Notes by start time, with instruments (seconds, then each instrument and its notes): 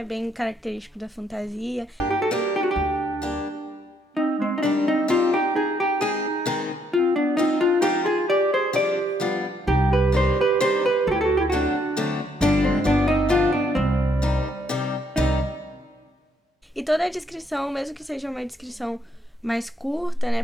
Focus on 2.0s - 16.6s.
2.10 clarinet D#4, hollow-body jazz guitar G4
2.21 clarinet F#4, hollow-body jazz guitar A4
2.31 steel-string acoustic guitar G3 A#3 D4 G4, clarinet G4, hollow-body jazz guitar A#4
2.56 clarinet D4 D#4, hollow-body jazz guitar G4
2.63 hollow-body jazz guitar F#4
2.68 clarinet D4, hollow-body jazz guitar G4
2.76 upright bass D2
3.22 steel-string acoustic guitar G3 A#3 D4 G4
4.17 clarinet C4, hollow-body jazz guitar D#4
4.39 clarinet G#3, hollow-body jazz guitar C4
4.56 clarinet C4, hollow-body jazz guitar D#4
4.63 steel-string acoustic guitar D#3 G3 C4 D#4 G4, clarinet G3, hollow-body jazz guitar D4
4.87 clarinet C4, hollow-body jazz guitar D#4
5.08 steel-string acoustic guitar D#3 G3 C4 D#4 G4, clarinet C4, hollow-body jazz guitar F4
5.33 clarinet D#4, hollow-body jazz guitar G4
5.56 clarinet D#4, hollow-body jazz guitar G#4
5.80 clarinet D#4, hollow-body jazz guitar G4
6.01 steel-string acoustic guitar D#3 G#3 C4 D#4 G#4, clarinet D#4, hollow-body jazz guitar G#4
6.46 steel-string acoustic guitar D#3 G#3 C4 D#4 G#4
6.93 clarinet C4, hollow-body jazz guitar F4
7.16 clarinet B3, hollow-body jazz guitar D4
7.37 steel-string acoustic guitar F3 G#3 C4 D#4 F4, clarinet C4, hollow-body jazz guitar D#4
7.61 clarinet D4, hollow-body jazz guitar F4
7.80 steel-string acoustic guitar F3 G#3 C4 D#4 F4, clarinet D#4, hollow-body jazz guitar G4
8.04 clarinet F4, hollow-body jazz guitar G#4
8.28 clarinet G4, hollow-body jazz guitar D5
8.53 clarinet G#4, hollow-body jazz guitar C5
8.73 steel-string acoustic guitar F3 G3 C4 D4 F4, clarinet G4, hollow-body jazz guitar D5
9.20 steel-string acoustic guitar F3 G3 B3 D4 F4
9.67 upright bass C2, clarinet D#4, hollow-body jazz guitar G4
9.91 clarinet G4, hollow-body jazz guitar B4
10.12 steel-string acoustic guitar D#3 G3 C4 D4 D#4
10.17 clarinet G4, hollow-body jazz guitar C5
10.39 clarinet G4, hollow-body jazz guitar B4
10.61 steel-string acoustic guitar D#3 G3 C4 D4 D#4, clarinet G4, hollow-body jazz guitar C5
10.86 clarinet G4, hollow-body jazz guitar B4
11.07 upright bass D2, clarinet F#4, hollow-body jazz guitar A4
11.11 clarinet E4, hollow-body jazz guitar G4
11.21 clarinet F#4, hollow-body jazz guitar A4
11.37 clarinet E4, hollow-body jazz guitar G4
11.50 steel-string acoustic guitar D3 F#3 A3 C4, hollow-body jazz guitar F#4
11.54 steel-string acoustic guitar D4, clarinet D4
11.97 steel-string acoustic guitar D3 F#3 A3 C4 D4
12.41 upright bass G1, steel-string acoustic guitar D3 F3 G3 C4 D4, clarinet G3, hollow-body jazz guitar D4
12.64 clarinet G#3, hollow-body jazz guitar C4
12.84 upright bass G1, steel-string acoustic guitar D3 F3 G3 B3 D4, clarinet B3, hollow-body jazz guitar D4
13.08 clarinet C4, hollow-body jazz guitar D#4
13.29 steel-string acoustic guitar D3 F3 G3 B3 D4, clarinet D4, hollow-body jazz guitar F4
13.53 clarinet B3, hollow-body jazz guitar D4
13.74 upright bass C2, clarinet G3, hollow-body jazz guitar C4
14.22 steel-string acoustic guitar C3 D#3 G3 C4 D#4
14.69 steel-string acoustic guitar C3 D#3 G3 C4 D#4
15.16 upright bass C2, steel-string acoustic guitar D#3 G3 C4 D#4, clarinet C4, hollow-body jazz guitar D#4